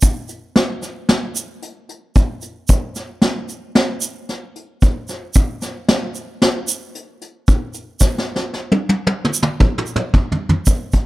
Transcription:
0.02 kick, closed hi-hat, shaker
0.28 closed hi-hat, shaker
0.56 snare, closed hi-hat
0.82 snare, closed hi-hat, shaker
1.09 snare, closed hi-hat
1.35 closed hi-hat, shaker
1.62 closed hi-hat
1.89 closed hi-hat
2.15 kick, closed hi-hat, shaker
2.42 closed hi-hat, shaker
2.68 kick, closed hi-hat, shaker
2.96 snare, closed hi-hat, shaker
3.22 snare, closed hi-hat
3.48 closed hi-hat, shaker
3.75 snare, closed hi-hat
4.01 closed hi-hat, shaker
4.29 snare, closed hi-hat
4.56 closed hi-hat
4.82 kick, closed hi-hat, shaker
5.08 snare, closed hi-hat, shaker
5.34 kick, closed hi-hat, shaker
5.62 snare, closed hi-hat, shaker
5.88 snare, closed hi-hat
6.15 closed hi-hat, shaker
6.42 snare, closed hi-hat
6.68 closed hi-hat, shaker
6.95 closed hi-hat
7.21 closed hi-hat
7.48 kick, closed hi-hat, shaker
7.74 closed hi-hat, shaker
8.00 kick, snare, shaker
8.18 snare
8.36 snare
8.54 snare
8.72 high tom
8.89 high tom
9.07 high tom
9.25 mid tom
9.34 shaker
9.42 mid tom
9.60 kick, mid tom
9.78 mid tom
9.86 shaker
9.96 mid tom
10.14 kick, floor tom
10.32 floor tom
10.49 floor tom
10.66 kick, closed hi-hat, shaker
10.92 kick, closed hi-hat, shaker

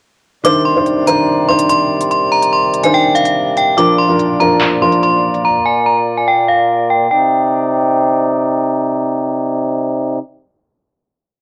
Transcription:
0.44 C3 D#3 G3 D4 C5 D5 D6, closed hi-hat
0.65 C6
0.75 D#3 D4 C5
0.86 closed hi-hat
1.06 D#3 D4 C5 A#5, closed hi-hat
1.48 D#3 D4 C5 C6
1.59 closed hi-hat
1.70 C6, closed hi-hat
2.01 closed hi-hat
2.11 C6, closed hi-hat
2.32 A#5
2.43 closed hi-hat
2.53 C6
2.74 closed hi-hat
2.83 D#3 D4 C5 G#5, closed hi-hat
2.94 G5
3.15 F5, closed hi-hat
3.25 closed hi-hat
3.57 G5, closed hi-hat
3.77 A#2 F3 A#3 D4 F4 A#4 D6, closed hi-hat
3.98 C6
4.08 F3 D4 A#4
4.19 closed hi-hat
4.40 F3 D4 A#4 A#5, closed hi-hat
4.61 clap
4.81 F3 D4 A#4 C6
4.92 closed hi-hat
5.03 C6, closed hi-hat
5.34 closed hi-hat
5.45 A#5
5.66 G#5
5.86 A#5
6.18 G#5
6.28 G5
6.48 F5
6.90 G5
7.11 C3 C4 D#4 D5 G5

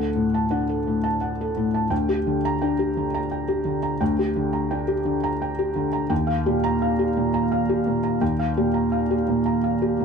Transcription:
Already playing: D2 A4 F#5
0.16 A2
0.34 A5
0.51 D4 F#5
0.69 A4
0.87 A2
1.04 A5
1.21 F#5
1.41 A4
1.57 A2
1.74 A5
1.90 D2 G5
2.09 G4
2.27 D3
2.45 A#5
2.62 D4 G5
2.79 G4
2.97 D3
3.14 A#5
3.31 G5
3.48 G4
3.65 D3
3.83 A#5
4.01 D2 G5
4.19 G4
4.36 D3
4.53 A#5
4.71 D4 G5
4.88 G4
5.05 D3
5.24 A#5
5.42 G5
5.59 G4
5.76 D3
5.93 A#5
6.10 D#2 G5
6.27 F5
6.46 A#2 G4
6.64 A#5
6.82 F5
6.99 G4
7.17 A#2
7.34 A#5
7.52 F5
7.69 G4
7.87 A#2
8.04 A#5
8.21 D#2 G5
8.39 F5
8.57 A#2 G4
8.74 A#5
8.92 F5
9.11 G4
9.28 A#2
9.46 A#5
9.64 F5
9.82 G4
10.00 A#2

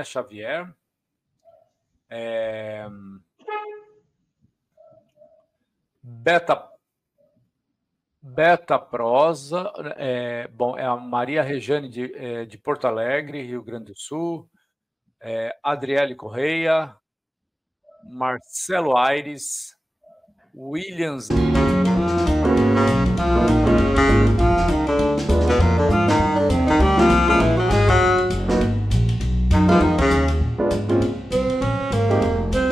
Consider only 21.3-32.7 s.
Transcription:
Already playing: D#2 F#3 A#3 C#4 F4
21.36 D#2, kick, crash
21.54 C#3 C#4, kick, ride
21.66 F#2, hi-hat pedal
21.84 A#2 A#3, ride
21.96 F2 F3 F4
22.07 snare
22.17 snare
22.26 D#2 D#3 D#4, hi-hat pedal, ride
22.44 C#3 A#3 B3 C#4 F#4, ride
22.56 G#1, ride
22.75 C#3 C#4
22.86 B1, hi-hat pedal, ride
23.05 A#2 A#3, kick, ride
23.17 C#2 F3 F4, ride
23.27 B1
23.35 G#1 A#3 B3 D#4 F4
23.46 A#1 D#3 D#4, hi-hat pedal, ride
23.65 C#3 G#3 A#3 C#4 D#4 F4, kick, ride
23.77 F#1, ride
23.94 C#3 C#4, kick, ride
24.08 G#1 G#3 A#3 D#4 F4, hi-hat pedal
24.25 A#2 A#3, ride
24.38 A#1 F3 F4, ride
24.48 F#1
24.57 F1, snare
24.68 C#2 D#3 D#4, hi-hat pedal, ride
24.87 D3 D4, ride
24.98 D2, ride
25.18 snare, ride
25.28 D#2 G#3 B3 D4 F4, hi-hat pedal, ride
25.40 snare
25.47 B2 B3, snare, ride
25.58 F2 A#2 A#3, ride
25.77 D3 D4
25.89 G#2 F3 F4, hi-hat pedal
26.08 D#3 D#4, snare, ride
26.19 G2
26.36 D4
26.40 D3
26.49 F2 C3 C4, hi-hat pedal, ride
26.59 D#2
26.67 C2 D#3 D#4, ride
26.79 D2 G3 G4, ride
26.98 F3 G3 A#3 C4 F4, snare
27.09 C2, hi-hat pedal, ride
27.27 F3 G#3 A#3 C#4 E4 F4, ride
27.39 A#1 E3 E4, ride
27.57 F#3 F#4
27.69 G#1 G#3 G#4, snare, hi-hat pedal, ride
27.88 F#3 F#4, kick, ride
28.00 G1
28.18 ride
28.30 F#1, hi-hat pedal, ride
28.48 A#3 B3 D#4 F#4, snare, ride
28.60 G#1, ride
28.90 A#1, hi-hat pedal, ride
29.09 ride
29.20 B1, ride
29.50 F#2 D#3 D#4, hi-hat pedal, ride
29.68 F3 G#3 B3 D#4 F4, ride
29.80 F2 D#3 D#4, ride
29.98 C#3 C#4, kick, ride
30.10 D#2, hi-hat pedal
30.28 ride
30.40 A#2
30.58 G#3 B3 D4 F4, muted upright bass stroke
30.71 G#2, hi-hat pedal, ride
30.89 A#2 G#3 C4 C#4 F4, ride
31.00 C#2, ride
31.31 C2 C4, hi-hat pedal, ride
31.50 muted upright bass stroke, ride
31.61 A#1 C#4, ride
31.79 muted upright bass stroke
31.90 G#1 A#3, hi-hat pedal, ride
32.09 G#3 C4 D#4 G4, ride
32.21 F1, ride
32.51 C2 C4, hi-hat pedal, ride

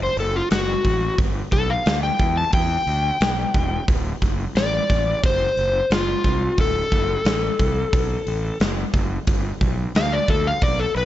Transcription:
0.03 C5
0.17 F#1 A4, open hi-hat
0.36 F4
0.51 F#1 F#4, snare, open hi-hat
0.85 A1, kick, open hi-hat
1.18 G1, kick, open hi-hat
1.52 B1 A4, kick, open hi-hat
1.70 F5
1.86 D2, snare, open hi-hat
2.03 G5
2.19 E2, kick, open hi-hat
2.37 A5
2.53 E2 G5, kick, open hi-hat
2.87 D2, open hi-hat
3.20 B1, snare, open hi-hat
3.54 E1, kick, open hi-hat
3.88 D1, kick, open hi-hat
4.21 F#1, kick, open hi-hat
4.55 A1 D5, snare, open hi-hat
4.90 A1, kick, open hi-hat
5.24 F#1 C5, kick, open hi-hat
5.57 F#1, open hi-hat
5.90 F#1 F4, snare, open hi-hat
6.24 C2, kick, open hi-hat
6.58 D1 A4, kick, open hi-hat
6.92 F#1, kick, open hi-hat
7.25 A1, snare, open hi-hat
7.59 C2, kick, open hi-hat
7.93 B1, kick, open hi-hat
8.27 A1, open hi-hat
8.60 F#1, snare, open hi-hat
8.93 F#1, kick, open hi-hat
9.27 G1, kick, open hi-hat
9.61 B1, kick, open hi-hat
9.95 D2 F5, snare, open hi-hat
10.13 D5
10.28 D2 A4, kick, open hi-hat
10.47 F5
10.62 B1 D5, kick, open hi-hat
10.79 A4
10.95 B1 B4, open hi-hat

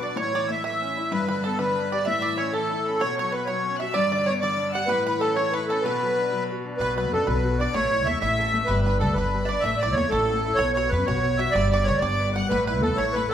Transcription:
Already playing: B2
0.00 D4 D5 D6
0.16 A2 C#5 C#6
0.34 E3 D5
0.47 A3 E5 E6
0.63 E3 E5 E6
0.82 C#4
0.97 E4
1.11 G2 B4 B5
1.29 D3 B4
1.43 B3 A4 A5
1.59 D3 B4 B5
1.78 D4
1.92 G4 D5
1.99 F#6
2.05 A2 E5 E6
2.22 E3 D5
2.37 C#4 C#5 C#6
2.52 E3 A4 A5
2.70 E4
2.86 C#4 B5
3.00 B2 C#5 C#6
3.17 F#3 C#5 C#6
3.32 B3 B4 B5
3.45 F#3 C#5 C#6
3.66 C#4
3.76 E5 E6 F#6
3.82 F#4
3.94 G2 D5 D6
4.12 D3 D5
4.26 B3 C#5
4.41 D3 D5 D6
4.59 D4
4.69 F#5 E6 F#6
4.75 G4 F#5
4.86 A2 B4 B5
5.05 E3 B4 B5
5.20 C#4 A4 A5
5.35 E3 C#5 C#6
5.52 E4 B4 B5
5.67 C#4 A4 A5
5.82 B2 B4
5.86 B4 B5
6.03 F#3
6.17 D4
6.31 F#3
6.51 F#4
6.65 D4
6.77 B1 B2 B4 B5
6.96 F#3 B4 B5
7.12 F#2 D4 A4 A5
7.26 B1 F#3 B4 B5
7.44 F#4
7.59 D4 D5 D6
7.74 A1 A3 C#5 C#6
7.91 E4
8.05 E2 A4 E5
8.20 A1 E4 E5 E6
8.38 A4
8.54 A3
8.65 B4
8.69 G1 G3 B5
8.82 B4
8.86 D4 B4 B5
8.99 D2 G3 A4 A5
9.13 G1 D4 B4
9.17 B4 B5
9.34 G3
9.45 D5 E5
9.50 D4 D6
9.60 A1 E5
9.64 A3 E5 E6
9.77 D5
9.81 E4 D5 D6
9.92 E2 C#5 C#6
9.97 A3 C#5
10.09 A1 A4 A5
10.13 E4
10.31 A3
10.45 E4
10.55 B1 C#5 C#6
10.60 B3
10.73 F#4 C#5 C#6
10.77 C#5
10.89 F#2 B3 B4 B5
10.94 B4
11.06 B1 F#4 C#5 C#6
11.23 B3
11.37 F#4 E5 E6
11.51 G1 G3 D5 D6
11.56 D5
11.70 D4 D5 D6
11.84 D2 B4 C#5 C#6
11.88 C#5
11.98 D4 D5 D6
12.02 G1 D5
12.19 B4
12.33 G3 F#5 F#6
12.49 A1 A3 B4 B5
12.65 E4 B4 B5
12.82 E2 A3 A4 A5
12.96 A1 E4 C#5 C#6
13.13 A3 B4 B5
13.29 E4 A4 A5

